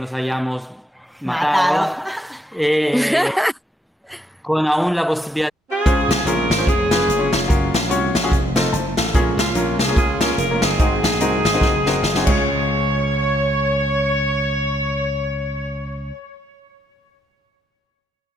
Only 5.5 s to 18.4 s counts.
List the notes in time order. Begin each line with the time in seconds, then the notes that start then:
5.69 C4 F4 G#4
5.86 C#2 C#3 C#4 F4 G#4 C5, kick, closed hi-hat
6.09 C2, snare, closed hi-hat
6.25 A#1 C#4 F4 G#4 A#4, closed hi-hat
6.50 G#1, snare, closed hi-hat
6.58 C#4 F4 G#4 C5
6.67 F1 B3 C#4 G#4, kick, closed hi-hat
6.91 C#4 F4 G#4 B4, snare, closed hi-hat
7.08 F#1, closed hi-hat
7.19 C#4 F4 G#4 C#5
7.32 F1 A#3 C#4 F4, snare, closed hi-hat
7.48 F#1 C#4 F4 F#4 A#4, kick, closed hi-hat
7.74 A#1, snare, closed hi-hat
7.90 C2 C#4 F4 F#4 C#5, closed hi-hat
8.15 A#1, snare, closed hi-hat
8.23 C#4 F4 F#4 G#4
8.32 F1, kick, closed hi-hat
8.55 C4 D#4 F4 A4, snare, closed hi-hat
8.73 F#1 C5 A5, closed hi-hat
8.97 A1 A4 F5, snare, closed hi-hat
9.14 A#1 A#2 A#3 C#4 F4 G#4, kick, closed hi-hat
9.37 C#2 G#3 C#4 F4, snare, closed hi-hat
9.55 A#1 A#3 C#4 F4 A#4, closed hi-hat
9.79 C2 G#4, snare, closed hi-hat
9.88 A#3 C#4 F4 G#4
9.96 C#2 C#4 F4 G#4, kick, closed hi-hat
10.20 A#3 C#4 F4 G#4 A#4, snare, closed hi-hat
10.38 F1 A#4, closed hi-hat
10.51 A#3 C#4 F4 A#4
10.62 F#1 C4 D#4 G#4, snare, closed hi-hat
10.79 G#1 G#2 C4 D#4 F#4 G#4, kick, closed hi-hat
11.03 A#1, snare, closed hi-hat
11.20 C2 C4 D#4 F#4 A#4, closed hi-hat
11.44 G#1, snare, closed hi-hat
11.53 C4 D#4 F#4 A#4
11.61 F#1, kick, snare
11.86 C4 D#4 F#4 A#4, snare
12.03 F#1, snare
12.15 C4 D#4 F#4 G#4, snare
12.26 C#2 G#3 C#4 F4 G#4 C#5, kick, crash